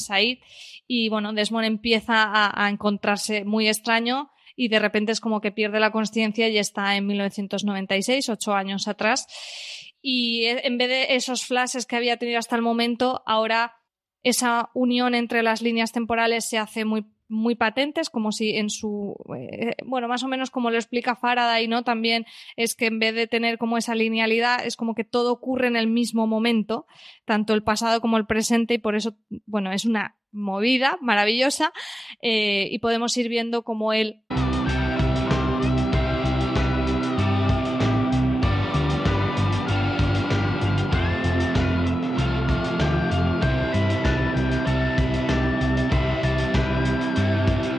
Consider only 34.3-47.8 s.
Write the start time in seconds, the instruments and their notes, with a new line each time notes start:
Already playing: overdriven electric guitar C3 E3 G3 C4 E4 G4, ambient pad G4 E5 G5, clean electric guitar B4, lead electric guitar E5
34.36 picked electric bass C2, closed hi-hat
34.43 lead electric guitar D5
34.53 closed hi-hat
34.66 picked electric bass C2, overdriven electric guitar C3 E3 G3 C4 E4, clean electric guitar A4, lead electric guitar G5, closed hi-hat
34.71 overdriven electric guitar G4
34.97 picked electric bass C2, overdriven electric guitar E4 G4, lead electric guitar E5, kick, closed hi-hat
35.01 overdriven electric guitar G3
35.15 closed hi-hat
35.27 picked electric bass C2, overdriven electric guitar E3 G3 E4, clean electric guitar G4, lead electric guitar C5, snare, closed hi-hat
35.32 overdriven electric guitar G4
35.60 picked electric bass C2, lead electric guitar E5, closed hi-hat
35.77 closed hi-hat
35.92 picked electric bass C2, overdriven electric guitar C3 E3 G3 C4 E4 G4, clean electric guitar C5, kick, closed hi-hat
36.23 picked electric bass C2, closed hi-hat
36.41 closed hi-hat
36.55 picked electric bass C2, overdriven electric guitar E3 G3 E4 G4, clean electric guitar B4, kick, snare, closed hi-hat
36.87 closed hi-hat
37.03 closed hi-hat
37.17 picked electric bass G2, overdriven electric guitar C3 E3 G3 C4 E4 G4, clean electric guitar A4, lead electric guitar D5, closed hi-hat
37.48 overdriven electric guitar G3 E4 G4, kick, closed hi-hat
37.65 closed hi-hat
37.79 picked electric bass A1, overdriven electric guitar E3 G3 E4 G4, clean electric guitar G4, snare, closed hi-hat
38.12 picked electric bass C2, closed hi-hat
38.43 picked electric bass G1, overdriven electric guitar G2 D3 F3 G3 B3 D4 G4, ambient pad F4 G4 B5, clean electric guitar D5, lead electric guitar D5, kick, closed hi-hat
38.74 picked electric bass D2, closed hi-hat
38.90 closed hi-hat
39.04 picked electric bass G1, overdriven electric guitar F3 G3 B3 G4, clean electric guitar B4, kick, snare, closed hi-hat
39.37 picked electric bass G1, closed hi-hat
39.52 closed hi-hat
39.67 picked electric bass G1, overdriven electric guitar G2 D3 F3 G3 B3 D4 G4, clean electric guitar A4, lead electric guitar F5, closed hi-hat
39.99 picked electric bass G1, overdriven electric guitar F3 G3 B3 G4, kick, closed hi-hat
40.14 closed hi-hat
40.30 picked electric bass G1, overdriven electric guitar F3 G3 B3 G4, clean electric guitar G4, snare, closed hi-hat
40.61 picked electric bass G1, lead electric guitar F5, closed hi-hat
40.77 closed hi-hat
40.92 picked electric bass F1, overdriven electric guitar F2 C3 F3 A3 C4 F4, ambient pad A4 A5, clean electric guitar C5, lead electric guitar A5, kick, closed hi-hat
41.24 picked electric bass F1, closed hi-hat
41.40 closed hi-hat
41.54 picked electric bass F1, overdriven electric guitar F3 A3 C4 F4, clean electric guitar B4, lead electric guitar F5, kick, snare, closed hi-hat
41.85 lead electric guitar E5, closed hi-hat
42.02 snare, closed hi-hat
42.17 picked electric bass C2, overdriven electric guitar F2 C3 F3 A3 C4 F4, clean electric guitar A4, lead electric guitar F5, closed hi-hat
42.48 overdriven electric guitar F3 A3 C4 F4, kick, closed hi-hat
42.64 closed hi-hat
42.78 picked electric bass D2, overdriven electric guitar F3 A3 C4 F4, clean electric guitar G4, lead electric guitar G5, snare, closed hi-hat
43.10 picked electric bass F1, lead electric guitar F5, closed hi-hat
43.41 picked electric bass C2, overdriven electric guitar C3 E3 G3 C4 E4, ambient pad G4 E5, clean electric guitar C5, lead electric guitar G5, kick, closed hi-hat
43.73 picked electric bass G2, lead electric guitar B5, closed hi-hat
43.90 closed hi-hat
44.04 picked electric bass C2, overdriven electric guitar E3 G3 C4 E4, clean electric guitar B4, lead electric guitar A5, kick, snare, closed hi-hat
44.34 picked electric bass C2, lead electric guitar G5, closed hi-hat
44.51 snare, closed hi-hat
44.67 picked electric bass C2, overdriven electric guitar C3 E3 G3 C4, clean electric guitar A4, lead electric guitar A5, closed hi-hat
44.71 overdriven electric guitar E4
44.98 picked electric bass C2, overdriven electric guitar G3 C4 E4, lead electric guitar B5, kick, closed hi-hat
45.14 closed hi-hat
45.29 picked electric bass C2, overdriven electric guitar E3 G3 C4, clean electric guitar G4, lead electric guitar A5, snare, closed hi-hat
45.33 overdriven electric guitar E4
45.61 picked electric bass C2, closed hi-hat
45.77 closed hi-hat
45.90 picked electric bass C2, overdriven electric guitar C3 E3 G3 C4 E4, clean electric guitar C5, lead electric guitar B5, kick, closed hi-hat
46.23 picked electric bass C2, lead electric guitar A5, closed hi-hat
46.38 closed hi-hat
46.53 picked electric bass C2, overdriven electric guitar E3 G3 C4 E4, clean electric guitar B4, lead electric guitar G5, kick, snare, closed hi-hat
46.85 closed hi-hat
47.01 closed hi-hat
47.15 picked electric bass G2, overdriven electric guitar C3 E3 G3 C4 E4, clean electric guitar A4, closed hi-hat
47.46 overdriven electric guitar G3 C4 E4, kick, closed hi-hat
47.63 closed hi-hat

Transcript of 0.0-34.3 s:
Said, y bueno, Desmond empieza a, a, encontrarse muy extraño y de repente es como que pierde la conciencia y está en 1996, ocho años atrás. Y en vez de esos flashes que había tenido hasta el momento, ahora esa unión entre las líneas temporales se hace muy muy patentes, como si en su, eh, bueno, más o menos como lo explica Faraday, ¿no? También es que en vez de tener como esa linealidad, es como que todo ocurre en el mismo momento, tanto el pasado como el presente, y por eso, bueno, es una movida maravillosa, eh, y podemos ir viendo cómo él